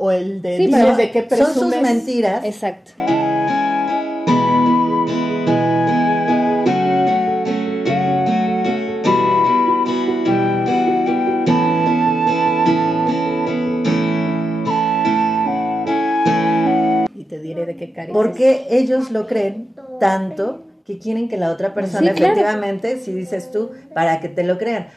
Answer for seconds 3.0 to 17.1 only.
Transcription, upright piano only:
4.27 E3 G#4
4.47 E4
4.67 B3
4.87 G#4
5.07 B3
5.27 G#4
5.47 E3 G#4
5.67 E4
5.87 B3
6.06 G#4
6.27 B3
6.47 G#4
6.66 F#3 A4
6.86 C#4
7.06 A3
7.27 A4
7.47 A3
7.66 A4
7.87 F#3 A4
8.07 C#4
8.28 A3
8.47 A4
8.68 A3
8.88 A4
9.07 G3 F#4
9.27 E4
9.48 B3
9.68 F#4
9.88 B3
10.08 F#4
10.28 G3
10.48 E4
10.68 B3
10.87 F#4
11.08 B3
11.27 F#4
11.47 E3 A4
11.67 C#4
11.86 B3
12.06 A4
12.26 B3
12.46 A4
12.66 E3 A4
12.86 C#4
13.06 B3
13.26 A4
13.46 B3
13.66 A4
13.87 E3 A4
14.26 C#4
14.66 A4
15.06 A3
15.45 C#4
15.85 A4
16.26 E3 A4
16.65 C#4

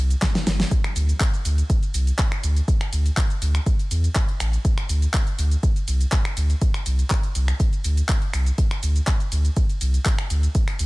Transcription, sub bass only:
Already playing: C2
0.47 G1
0.96 D2
1.45 D2
1.94 C2
2.44 D2
2.93 D2
3.42 D2
3.91 E2
4.40 A1
4.89 D2
5.39 D2
5.88 C2
6.37 D2
6.86 C2
7.35 C2
7.85 D2
8.34 C2
8.83 D2
9.32 D2
9.81 C2
10.30 D2
10.80 D2

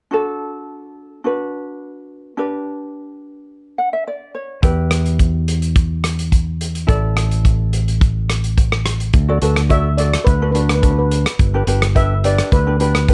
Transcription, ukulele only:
0.11 D4 F#4 A4
1.24 D4 F#4 B4
2.37 D4 G4 B4
3.78 F#5
3.93 E5
4.07 D5
4.35 C#5
4.62 E4 G4 B4
6.87 E4 A4 D5
9.28 F#4 A4 D5
9.42 F#4 A4 B4
9.69 F#4 A4 D5
9.99 F#4 A4 D5
10.42 D4 F#4 B4
10.54 D4 F#4 B4
10.82 D4 F#4 B4
11.54 D4 G4 B4
11.67 D4 G4 B4
11.95 D4 G4 B4
12.24 D4 G4 B4
12.67 D4 G4 B4
12.80 D4 G4 B4
13.08 D4 G4 B4

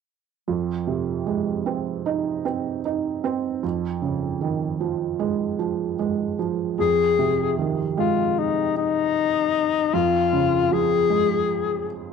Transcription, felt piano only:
0.48 F2
0.87 C3
1.26 G#3
1.66 C4
2.06 D#4
2.45 C4
2.85 D#4
3.24 C4
3.63 F2
4.02 C#3
4.41 D#3
4.80 F3
5.19 G#3
5.59 F3
5.99 G#3
6.39 F3
6.79 F2
7.19 C3
7.59 D#3
7.97 G#3
9.94 F2
10.33 C#3
10.72 F3
11.10 G#3

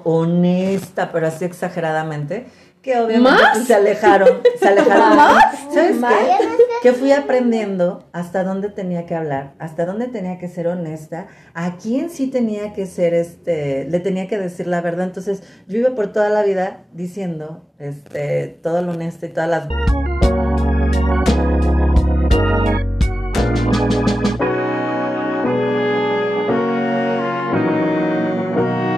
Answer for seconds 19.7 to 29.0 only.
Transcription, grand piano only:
Already playing: A#3 C#4 F4 F#4 G#4 A#4
20.21 C#3 A#3 C#4 F#4 A#4 C#5
21.26 C#3 B3 C#4 F4 G#4 A#4
21.34 B4
22.31 A#3 C#4 D#4 F#4 A#4
23.35 A#2 B3 C#4 F4 G#4 A#4
23.42 D4
24.39 B2 C#4 D#4 F#4 G#4 B4
25.43 B2 B3 D4 F#4 G#4 B4
26.48 A#3 C#4 F#4 A4 F5
26.56 A#4
27.52 A#2 E3 A#3 C#4 F#4 A#4
28.56 B2 F#3 A#3 D#4 F#4 A#4

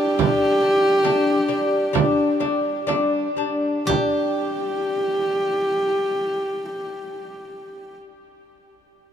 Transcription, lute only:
Already playing: D4
0.19 G3 D4
0.61 G3 D4
1.03 G3 D4
1.48 G3 D4
1.93 G3 D4
2.40 G3 D4
2.87 G3 D4
3.37 G3 D4
3.85 G3 D4

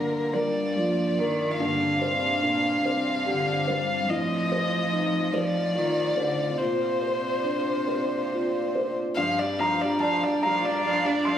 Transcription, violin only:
Already playing: A#4
0.33 D5
1.59 F5
4.10 D#5
5.34 D5
6.58 C5
9.16 F5
9.39 D5
9.59 F5
9.81 D5
10.02 F5
10.24 D5
10.43 F5
10.65 D5
10.86 F5
11.06 D5
11.27 F5

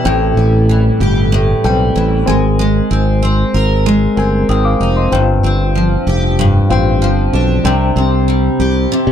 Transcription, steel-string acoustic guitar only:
Already playing: E3 G3 B3 E4
0.05 A2
0.37 G3
0.69 E3
1.01 G4
1.32 A2
1.64 G3
1.96 E3
2.27 G#3
2.59 G#3
2.91 C4
3.23 C4
3.54 A#4
3.86 G#3
4.17 C4
4.49 C4
4.81 D#4
5.12 G2
5.44 C4
5.75 F3
6.07 G4
6.39 G2
6.70 C4
7.02 F3
7.33 D4
7.65 C3
7.97 C4
8.28 G3
8.60 G4
8.92 C3

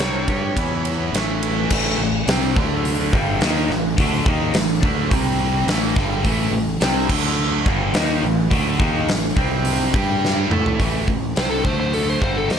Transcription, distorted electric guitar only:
0.01 C3 G3 C4
0.28 G3 D4 G4
0.58 E3 B3 E4
1.13 A2 E3 A3
1.72 A2 E3 A3
2.00 A2 E3
2.28 C3 G3 C4
2.57 D3 A3 D4
3.14 G2 D3 G3
3.42 D#3 A#3 D#4
3.71 A2 E3
4.00 D3 A3 D4
4.27 D#3 A#3 D#4
4.55 A2 E3
4.83 D3 A3 D4
5.11 C3 G3 C4
5.67 A2 E3 A3
5.96 G2 D3 G3
6.23 A2 E3 A3
6.52 A2 E3
6.81 C3 G3 C4
7.10 D3 A3 D4
7.67 G2 D3 G3
7.94 D#3 A#3 D#4
8.24 A2 E3
8.50 D3 A3 D4
8.78 D#3 A#3 D#4
9.08 A2 E3
9.37 C3 G3 C4
9.94 G3 D4 G4
10.51 A3 E4 A4
10.79 A2 E3 A3
11.08 A2 E3
11.37 C3 G3 C4
11.64 D3 A3 D4
12.21 G2 D3 G3
12.48 D#3 A#3 D#4

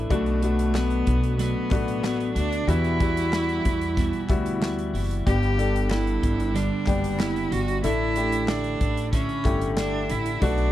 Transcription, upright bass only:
0.10 B1
1.07 B1
1.72 A1
2.36 D2
2.68 E2
3.65 E2
4.30 D2
4.94 F#1
5.27 G1
6.23 G1
6.87 F#1
7.52 G1
7.83 A1
8.81 A1
9.45 G1
10.10 A1
10.42 B1

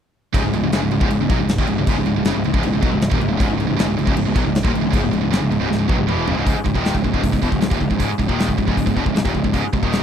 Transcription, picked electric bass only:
0.34 C#1
0.44 C#1
0.53 C#1
0.63 C#1
0.72 F#1
0.83 C#1
0.93 C#1
1.01 C#1
1.12 C#1
1.21 C#1
1.30 B1
1.40 C#1
1.58 D#1
1.68 C#1
1.78 C#1
1.87 C#1
1.97 C#1
2.07 C#1
2.15 C#1
2.24 F#1
2.35 C#1
2.45 C#1
2.54 C#1
2.66 C#1
2.74 C#1
2.82 B1
2.93 C#1
3.11 D#1
3.20 C#1
3.31 C#1
3.40 C#1
3.49 C#1
3.59 C#1
3.69 C#1
3.79 F#1
3.90 C#1
3.99 C#1
4.07 C#1
4.17 C#1
4.28 C#1
4.36 B1
4.45 C#1
4.64 D#1
4.74 C#1
4.84 C#1
4.93 C#1
5.04 C#1
5.13 C#1
5.23 C#1
5.32 F#1
5.42 C#1
5.51 C#1
5.60 C#1
5.69 C#1
5.79 C#1
5.89 B1
5.98 C#1
6.08 E1
6.28 F#1
6.37 C#1
6.46 C#1
6.57 muted picked electric bass stroke
6.66 C#1
6.76 D#1
6.95 C#1
7.05 C#1
7.14 C#1
7.24 C#1
7.33 C#1
7.42 E1
7.52 C#1
7.62 C#1
7.71 D#1
7.81 C#1
7.91 C#1
8.00 C#1
8.10 muted picked electric bass stroke
8.19 C#1
8.29 D#1
8.48 C#1
8.58 C#1
8.68 C#1
8.77 C#1
8.87 C#1
8.96 E1
9.06 C#1
9.15 C#1
9.26 D#1
9.35 C#1
9.45 C#1
9.54 C#1
9.65 muted picked electric bass stroke
9.73 C#1
9.83 D#1

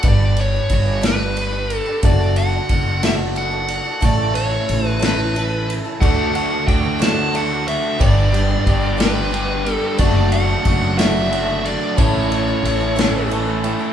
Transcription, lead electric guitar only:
0.08 D5
0.41 C#5
0.74 C#5
1.05 B4
1.76 A4
2.05 D5
2.37 F#5
3.04 E5
3.37 F#5
4.05 D5
4.35 C#5
4.86 B4
5.03 B4
6.00 F#5
6.36 F#5
6.68 G5
7.02 A5
7.36 F#5
7.68 E5
8.01 D5
9.00 B4
9.72 A4
9.99 D5
10.32 F#5
10.98 E5
11.65 D5
11.99 C#5

